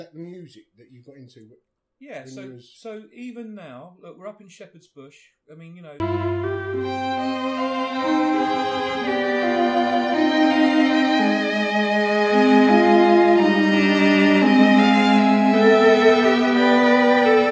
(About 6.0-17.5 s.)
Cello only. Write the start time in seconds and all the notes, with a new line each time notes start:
Already playing: G2
7.99 D#4
8.36 G#4
9.07 G4
9.43 F4
10.13 D#4
12.31 C4
12.69 F4
13.40 D#4
13.74 D4
14.43 C4
15.55 A4
16.24 G4
16.58 B4
17.26 A4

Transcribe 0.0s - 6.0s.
that the music that you got into? Yeah, so was- so even now, look, we're up in Shepherd's Bush. I mean, you know,